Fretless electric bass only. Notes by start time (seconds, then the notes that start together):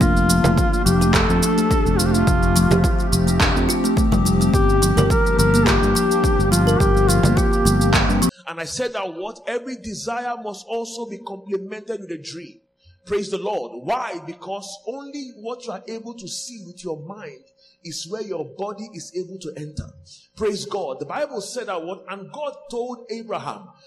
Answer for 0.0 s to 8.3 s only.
0.01 F1
0.45 F1
0.86 F1
1.29 F2
1.86 F1
2.27 F1
2.71 F1
3.12 F1
3.56 F2
4.12 F1
4.54 G1
4.97 G1
5.39 G1
5.82 G2
6.39 G1
6.80 G1
7.24 G1
7.65 G1
8.08 G2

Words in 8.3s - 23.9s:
And I said that what every desire must also be complemented with a dream. Praise the Lord. Why? Because only what you are able to see with your mind is where your body is able to enter. Praise God. The Bible said that what, and God told Abraham,